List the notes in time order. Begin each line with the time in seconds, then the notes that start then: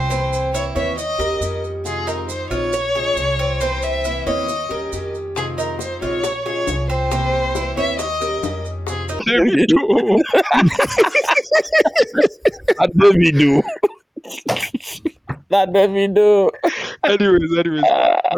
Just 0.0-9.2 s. Already playing: C2 F4 C5
0.09 C3 E3 A#3 C4 E4, maracas
0.33 maracas
0.52 E3 A#3 C4 E4 C#5, maracas
0.75 D#2 E3 A#3 C4 E4 C#5 E5, maracas
0.97 D#5, muted steel-string acoustic guitar stroke, maracas
1.18 D#2 G3 C#4 G4 A#4, maracas
1.40 F2 D#3 G3 C#4 G4, maracas
1.64 maracas
1.84 C3 D#3 G#3 C4 F4 G#4, maracas
2.07 D#4 A#4, maracas
2.28 D#3 G#3 C4 F4 C5, maracas
2.50 A#1 D#3 G#3 C4 F4 C#5, maracas
2.73 C#5, muted steel-string acoustic guitar stroke, maracas
2.95 G#3 C#4 F4 G#4
3.16 C2 F3 G#3 C#4 F4, maracas
3.39 C4, maracas
3.60 C3 E3 A#3 C4 E4 C5, maracas
3.82 E5, maracas
4.04 E3 A#3 C4 E4, maracas
4.26 D#2 E3 A#3 C4 E4 C#5 D#5, maracas
4.48 muted steel-string acoustic guitar stroke, maracas
4.69 D#2 G3 C#4 G4 A#4
4.91 F2 D#3 G3 C#4 G4, maracas
5.15 maracas
5.35 C3 D#3 G#3 C4 F4 G#4, high bongo, maracas
5.58 D#4 A#4, high bongo, maracas
5.79 D#3 G#3 C4 F4 C5, high bongo, maracas
6.01 A#1 D#3 G#3 C4 F4 C#5, high bongo, maracas
6.24 C#5, muted steel-string acoustic guitar stroke, high bongo, maracas
6.45 G#3 C#4 F4 G#4 C#5, high bongo
6.67 C2 F3 G#3 C#4 F4, high bongo, low bongo, maracas
6.90 C4 C5, maracas
7.11 C3 E3 A#3 C4 E4, high bongo, maracas
7.33 high bongo
7.55 E3 A#3 C4 E4, high bongo, maracas
7.76 D#2 E3 A#3 C4 E4 C#5 E5, high bongo, maracas
7.99 D#5, muted steel-string acoustic guitar stroke, high bongo, maracas
8.20 G3 C#4 G4 A#4, high bongo, maracas
8.42 F2 D#3 G3 C#4 G4, high bongo, low bongo, maracas
8.65 maracas
8.87 C3 D#3 G#3 C4 F4 G#4, high bongo, maracas
9.09 D#4 A#4, high bongo, maracas